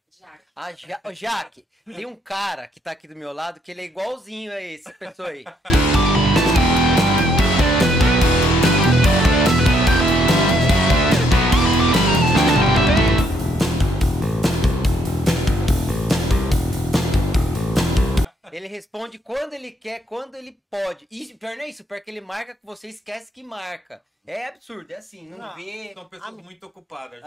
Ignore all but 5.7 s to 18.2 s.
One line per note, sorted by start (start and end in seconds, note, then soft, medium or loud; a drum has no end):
5.72 5.93 D2 medium
5.72 5.92 D3 loud
5.72 5.93 A3 loud
5.72 5.94 D4 medium
5.72 kick loud
5.72 crash medium
5.93 6.33 G1 medium
5.93 6.34 G2 medium
5.93 6.34 D3 loud
5.93 6.35 G3 loud
5.93 6.15 D6 loud
5.93 kick loud
5.93 crash medium
6.15 6.35 B5 loud
6.15 high tom medium
6.34 6.55 A1 loud
6.34 6.55 A2 medium
6.34 6.55 E3 medium
6.34 6.56 A3 medium
6.34 6.57 A5 medium
6.34 snare loud
6.46 snare medium
6.54 6.95 E1 medium
6.54 6.95 E2 loud
6.54 6.96 B2 loud
6.54 6.96 E3 loud
6.54 7.37 G5 medium
6.54 kick loud
6.54 crash medium
6.76 crash medium
6.96 7.17 G1 medium
6.96 7.16 G2 medium
6.96 7.17 D3 medium
6.96 7.17 G3 medium
6.96 snare loud
6.96 crash medium
7.17 7.37 E1 medium
7.17 7.34 E2 medium
7.17 7.34 B2 medium
7.17 crash medium
7.37 7.58 F#1 medium
7.37 7.58 F#2 medium
7.37 7.58 C#3 medium
7.37 7.58 F#3 loud
7.37 7.60 E5 medium
7.37 kick loud
7.37 crash medium
7.58 7.79 D2 medium
7.58 7.79 D3 medium
7.58 7.79 A3 medium
7.58 7.79 D4 loud
7.58 7.80 D5 loud
7.58 kick loud
7.58 crash medium
7.79 8.00 E1 medium
7.79 7.96 E2 medium
7.79 7.96 B2 medium
7.79 8.01 B4 loud
7.79 snare loud
7.79 crash medium
7.99 8.20 B1 loud
7.99 8.19 B2 medium
7.99 8.20 F#3 loud
7.99 8.21 B3 medium
7.99 8.42 B4 medium
7.99 kick loud
7.99 snare soft
7.99 crash medium
8.20 8.60 E1 medium
8.20 8.61 E2 medium
8.20 8.61 B2 loud
8.20 8.62 E3 loud
8.20 kick loud
8.20 crash medium
8.42 crash medium
8.61 8.83 G1 medium
8.61 8.82 G2 loud
8.61 8.82 D3 loud
8.61 8.83 G3 loud
8.61 8.77 B4 loud
8.61 snare loud
8.61 crash medium
8.78 8.99 E2 medium
8.78 8.91 G4 medium
8.83 9.04 E1 medium
8.83 9.00 B2 medium
8.83 crash medium
8.92 9.05 B4 medium
9.02 9.23 F#1 loud
9.02 9.23 F#2 medium
9.02 9.23 C#3 loud
9.02 9.24 F#3 loud
9.02 9.18 D5 medium
9.02 kick loud
9.02 crash medium
9.19 9.32 A4 medium
9.24 9.44 D2 loud
9.24 9.44 D3 medium
9.24 9.45 A3 loud
9.24 9.45 D4 loud
9.24 kick loud
9.24 crash medium
9.33 9.46 D5 loud
9.45 9.65 E1 medium
9.45 9.62 E2 medium
9.45 9.62 B2 medium
9.45 9.59 E5 loud
9.45 snare loud
9.45 crash medium
9.59 9.73 B4 loud
9.65 9.86 B1 loud
9.65 9.85 B2 medium
9.65 9.86 F#3 loud
9.65 9.86 B3 loud
9.65 kick loud
9.65 snare soft
9.65 crash medium
9.74 9.87 E5 loud
9.86 10.25 E1 loud
9.86 10.27 E2 loud
9.86 10.27 B2 loud
9.86 10.28 E3 loud
9.86 10.00 G5 medium
9.86 kick loud
9.86 crash medium
10.01 11.21 E5 loud
10.08 crash medium
10.27 10.48 G1 loud
10.27 10.48 G2 medium
10.27 10.48 D3 loud
10.27 10.48 G3 loud
10.27 snare loud
10.27 crash medium
10.49 10.68 E1 medium
10.49 10.65 E2 medium
10.49 10.66 B2 medium
10.49 crash medium
10.60 snare soft
10.69 10.89 F#1 loud
10.69 10.90 F#2 medium
10.69 10.89 C#3 loud
10.69 10.89 F#3 loud
10.69 kick loud
10.69 crash medium
10.89 11.10 D2 medium
10.89 11.10 D3 medium
10.89 11.10 A3 loud
10.89 11.10 D4 loud
10.89 kick loud
10.89 crash medium
11.10 11.30 E1 medium
11.10 11.28 E2 medium
11.10 11.28 B2 medium
11.10 snare loud
11.10 crash medium
11.31 11.51 B1 loud
11.31 11.50 B2 medium
11.31 11.52 F#3 medium
11.31 11.52 B3 loud
11.31 kick loud
11.31 snare soft
11.31 crash medium
11.51 11.91 E1 loud
11.51 11.93 E2 loud
11.51 11.93 B2 loud
11.51 11.93 E3 loud
11.51 11.66 D6 loud
11.51 kick loud
11.51 crash medium
11.66 11.80 B5 loud
11.73 crash medium
11.80 11.93 D6 loud
11.93 12.12 G1 loud
11.93 12.14 G2 medium
11.93 12.14 D3 loud
11.93 12.14 G3 loud
11.93 12.08 B5 loud
11.93 snare loud
11.93 crash medium
12.08 12.22 A#5 loud
12.14 12.34 E1 medium
12.14 12.31 E2 medium
12.14 12.31 B2 medium
12.14 crash medium
12.22 12.37 A5 medium
12.22 snare soft
12.35 12.54 D2 loud
12.35 12.55 D3 loud
12.35 12.55 A3 loud
12.35 12.56 D4 loud
12.35 12.48 G5 loud
12.35 snare medium
12.46 12.62 A5 loud
12.46 snare medium
12.56 12.95 G1 medium
12.56 12.97 G2 loud
12.56 12.97 D3 loud
12.56 12.97 G3 loud
12.56 high tom medium
12.62 12.76 G5 loud
12.66 high tom medium
12.76 12.88 E5 loud
12.76 mid tom medium
12.87 13.17 E5 loud
12.87 mid tom medium
12.97 13.17 A1 loud
12.97 13.17 A2 medium
12.97 13.18 E3 loud
12.97 13.18 A3 loud
12.97 floor tom loud
13.08 floor tom loud
13.18 13.37 E1 medium
13.18 kick medium
13.18 open hi-hat medium
13.39 13.58 E1 medium
13.39 open hi-hat soft
13.59 13.79 E1 medium
13.59 snare medium
13.59 open hi-hat medium
13.80 14.00 G1 medium
13.80 kick medium
13.80 open hi-hat soft
14.01 14.21 E1 medium
14.01 kick medium
14.01 open hi-hat medium
14.22 14.41 A1 medium
14.22 open hi-hat soft
14.43 14.63 E1 medium
14.43 snare medium
14.43 open hi-hat medium
14.64 14.83 C2 medium
14.64 kick medium
14.64 open hi-hat soft
14.85 15.04 E1 medium
14.85 kick medium
14.85 open hi-hat medium
15.05 15.25 E1 medium
15.05 open hi-hat soft
15.26 15.46 E1 medium
15.26 snare loud
15.26 open hi-hat medium
15.47 15.66 G1 medium
15.47 kick medium
15.47 open hi-hat soft
15.68 15.88 E1 medium
15.68 kick medium
15.68 open hi-hat medium
15.89 16.08 A1 medium
15.89 open hi-hat soft
16.10 16.29 E1 medium
16.10 snare loud
16.10 open hi-hat medium
16.31 16.50 C2 medium
16.31 kick medium
16.31 open hi-hat soft
16.51 16.71 E1 medium
16.51 kick medium
16.51 open hi-hat medium
16.72 16.92 E1 medium
16.72 open hi-hat soft
16.93 17.12 E1 medium
16.93 snare medium
16.93 open hi-hat medium
17.14 17.33 G1 medium
17.14 kick medium
17.14 open hi-hat soft
17.34 17.54 E1 medium
17.34 kick loud
17.34 open hi-hat medium
17.55 17.75 A1 medium
17.55 open hi-hat soft
17.76 17.95 E1 medium
17.76 snare medium
17.76 open hi-hat medium
17.97 18.16 C2 medium
17.97 kick loud
17.97 open hi-hat soft
18.17 18.25 E1 medium
18.17 kick medium
18.17 open hi-hat medium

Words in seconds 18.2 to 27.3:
Ele responde quando ele quer, quando ele pode. E pior não é isso, pior que ele marca que você esquece que marca. É absurdo, é assim, não, Não, vê. São pessoas A- muito ocupadas já.